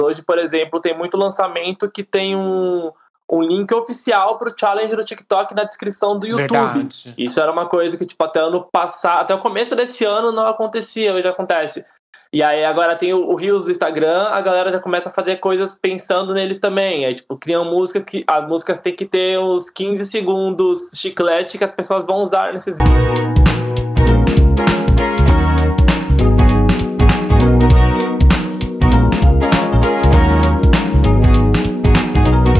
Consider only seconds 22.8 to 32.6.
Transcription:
Already playing: fingered electric bass B1, tine electric piano A#2 D#4 F#4 B4 G#5
22.85 string section B3 D#4 F#4 A#4, kick, closed hi-hat, shaker
23.05 shaker
23.16 closed hi-hat
23.36 fingered electric bass C#2, kick, closed hi-hat, shaker
23.46 snare, clap, closed hi-hat, shaker
23.67 shaker
23.77 muted fingered electric bass stroke, closed hi-hat
23.96 fingered electric bass B1, string section B3 D#4 F#4 A#4, kick, closed hi-hat, shaker
24.06 fingered electric bass A#1, tine electric piano G#3 C4 F4 A#4, closed hi-hat, shaker
24.14 tine electric piano C#4
24.27 snare, shaker
24.37 fingered electric bass C#2, kick, closed hi-hat
24.57 string section C#4 F4 G#4 A#4, closed hi-hat, shaker
24.67 muted fingered electric bass stroke, snare, clap, closed hi-hat, shaker
24.88 fingered electric bass A#1, kick, shaker
24.97 string section C#4 F4 G#4 A#4, closed hi-hat, shaker
25.18 fingered electric bass C#2, closed hi-hat, shaker
25.27 fingered electric bass D#2, tine electric piano F#3 C#4 D#4 A#4, string section C#4 D#4 F#4 A#4, kick, closed hi-hat, shaker
25.48 shaker
25.58 closed hi-hat
25.78 kick, closed hi-hat, shaker
25.88 snare, clap, closed hi-hat, shaker
26.09 fingered electric bass C#2, shaker
26.18 fingered electric bass G#1, tine electric piano F#3 B3 D#4 G#4, closed hi-hat
26.38 string section B3 D#4 F#4 G#4, kick, closed hi-hat, shaker
26.49 closed hi-hat, shaker
26.69 snare, shaker
26.79 muted fingered electric bass stroke, closed hi-hat
26.99 fingered electric bass G#1, string section B3 D#4 F#4 G#4, kick, closed hi-hat, shaker
27.09 snare, clap, closed hi-hat, shaker
27.30 fingered electric bass G#2, string section B3 D#4 F#4 G#4, kick, shaker
27.39 fingered electric bass B1, tine electric piano F#3 B3 C#4 A#4, closed hi-hat, shaker
27.47 tine electric piano D#4
27.60 string section B3 D#4 F#4 A#4, closed hi-hat, shaker
27.70 string section B3 D#4 F#4 A#4, kick, closed hi-hat, shaker
27.91 shaker
28.00 closed hi-hat
28.20 fingered electric bass C#2, kick, closed hi-hat, shaker
28.31 snare, clap, closed hi-hat, shaker
28.51 shaker
28.61 muted fingered electric bass stroke, closed hi-hat
28.81 fingered electric bass B1, string section B3 D#4 F#4 A#4, kick, closed hi-hat, shaker
28.91 fingered electric bass A#1, tine electric piano G#3 C#4 F4 A#4, closed hi-hat, shaker
29.12 muted fingered electric bass stroke, snare, shaker
29.22 fingered electric bass C#2, tine electric piano G#4 F5, kick, closed hi-hat, shaker
29.42 string section C#4 F4 G#4 A#4, tine electric piano D#5, closed hi-hat, shaker
29.52 tine electric piano F4 C#5, muted fingered electric bass stroke, snare, clap, closed hi-hat, shaker
29.73 fingered electric bass A#1, tine electric piano C#4 A#4, shaker
29.82 string section C#4 F4 G#4 A#4, tine electric piano G#4, closed hi-hat, shaker
30.02 fingered electric bass C#2, tine electric piano G#3 F4, closed hi-hat, shaker
30.12 fingered electric bass D#2, tine electric piano F#3 C#4 D#4 A#4, string section C#4 D#4 F#4 A#4, kick, closed hi-hat, shaker
30.33 shaker
30.43 closed hi-hat
30.63 kick, closed hi-hat, shaker
30.73 snare, clap, closed hi-hat, shaker
30.94 fingered electric bass C#2, shaker
31.03 fingered electric bass G#1, tine electric piano F#3 B3 D#4 G#4, closed hi-hat
31.23 string section B3 D#4 F#4 G#4, kick, closed hi-hat, shaker
31.34 closed hi-hat, shaker
31.54 snare, shaker
31.65 muted fingered electric bass stroke, closed hi-hat
31.84 fingered electric bass G#1, string section B3 D#4 F#4 G#4, kick, closed hi-hat, shaker
31.95 snare, clap, closed hi-hat, shaker
32.15 fingered electric bass G#2, string section B3 D#4 F#4 G#4, kick, shaker
32.24 fingered electric bass B1, tine electric piano F#3 B3 D#4 G#4, closed hi-hat, shaker
32.33 tine electric piano A#4
32.45 string section B3 D#4 F#4 A#4, closed hi-hat, shaker
32.55 string section B3 D#4 F#4 A#4, kick, closed hi-hat, shaker

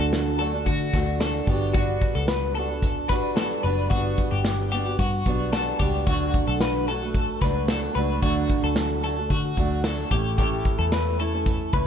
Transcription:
Already playing: steel-string acoustic guitar D3 F#3 A3 D4 F#4
0.00 picked electric bass D2, clean electric guitar A4
0.13 snare, closed hi-hat
0.39 steel-string acoustic guitar F#3 A3 D4 F#4, clean electric guitar A4, closed hi-hat
0.53 steel-string acoustic guitar A3 D4 F#4
0.66 picked electric bass D3, clean electric guitar F#4, kick, closed hi-hat
0.93 picked electric bass D2, steel-string acoustic guitar F#3 A3 D4 F#4, kick, snare, closed hi-hat
1.20 steel-string acoustic guitar F#3 A3 D4 F#4, clean electric guitar A4, snare, closed hi-hat
1.47 picked electric bass G1, steel-string acoustic guitar G3 B3 D4 F#4, clean electric guitar G4, kick, closed hi-hat
1.73 steel-string acoustic guitar G3 B3 D4 F#4, clean electric guitar F#4, kick, closed hi-hat
2.01 kick, closed hi-hat
2.15 picked electric bass C#2, clean electric guitar A4
2.28 clean electric guitar B4, snare, closed hi-hat
2.55 steel-string acoustic guitar G3 B3 D4 F#4, clean electric guitar A4, closed hi-hat
2.69 steel-string acoustic guitar B3 D4 F#4
2.82 kick, closed hi-hat
3.09 picked electric bass B1, steel-string acoustic guitar G3 B3 D4 F#4, clean electric guitar B4, kick, snare, closed hi-hat
3.36 steel-string acoustic guitar G3 B3 D4 F#4, clean electric guitar A4, snare, closed hi-hat
3.63 picked electric bass F#1, steel-string acoustic guitar G3 B3 D4 F#4, clean electric guitar B4, closed hi-hat
3.90 picked electric bass G1, steel-string acoustic guitar G3 B3 D4 F#4, clean electric guitar F#4, kick, closed hi-hat
4.18 kick, closed hi-hat
4.31 picked electric bass G1, clean electric guitar G4
4.45 snare, closed hi-hat
4.71 steel-string acoustic guitar G3 B3 D4 F#4, clean electric guitar G4, closed hi-hat
4.86 steel-string acoustic guitar B3 D4 F#4
4.99 picked electric bass G2, clean electric guitar F#4, kick, closed hi-hat
5.25 picked electric bass B1, steel-string acoustic guitar G3 B3 D4 F#4, kick, closed hi-hat
5.53 steel-string acoustic guitar G3 B3 D4 F#4, clean electric guitar A4, snare, closed hi-hat
5.79 picked electric bass C#2, steel-string acoustic guitar G3 B3 D4 F#4, clean electric guitar G4, kick, closed hi-hat
6.07 picked electric bass D2, steel-string acoustic guitar D3 F#3 A3 D4 F#4, clean electric guitar F#4, kick, closed hi-hat
6.34 kick, closed hi-hat
6.48 picked electric bass B1, clean electric guitar A4
6.61 clean electric guitar B4, snare, closed hi-hat
6.88 steel-string acoustic guitar F#3 A3 D4 F#4, clean electric guitar A4, closed hi-hat
7.02 steel-string acoustic guitar A3 D4 F#4
7.14 kick, closed hi-hat
7.41 picked electric bass C#2, steel-string acoustic guitar F#3 A3 D4 F#4, clean electric guitar B4, kick, snare, closed hi-hat
7.68 steel-string acoustic guitar F#3 A3 D4 F#4, clean electric guitar A4, snare, closed hi-hat
7.95 picked electric bass C#2, steel-string acoustic guitar F#3 A3 D4 F#4, clean electric guitar B4, closed hi-hat
8.22 picked electric bass D2, steel-string acoustic guitar D3 F#3 A3 D4 F#4, clean electric guitar F#4, kick, closed hi-hat
8.50 kick, closed hi-hat
8.63 picked electric bass D2, clean electric guitar A4
8.76 snare, closed hi-hat
9.04 steel-string acoustic guitar F#3 A3 D4 F#4, clean electric guitar A4, closed hi-hat
9.17 steel-string acoustic guitar A3 D4 F#4
9.30 picked electric bass D3, clean electric guitar F#4, kick, closed hi-hat
9.57 picked electric bass D2, steel-string acoustic guitar F#3 A3 D4 F#4, kick, closed hi-hat
9.84 steel-string acoustic guitar F#3 A3 D4 F#4, clean electric guitar A4, snare, closed hi-hat
10.11 picked electric bass A1, steel-string acoustic guitar A3 C#4 E4 A4, clean electric guitar G4, kick, closed hi-hat
10.38 steel-string acoustic guitar A2 E3 A3 C#4 E4 A4, clean electric guitar G4, kick, closed hi-hat
10.65 kick, closed hi-hat
10.79 picked electric bass E2, clean electric guitar A4
10.92 clean electric guitar B4, snare, closed hi-hat
11.19 steel-string acoustic guitar A3 C#4 E4 A4, clean electric guitar A4, closed hi-hat
11.33 steel-string acoustic guitar A3 C#4 E4 A4
11.46 kick, closed hi-hat
11.73 picked electric bass C#2, steel-string acoustic guitar A3 C#4 E4 A4, clean electric guitar B4, kick, closed hi-hat

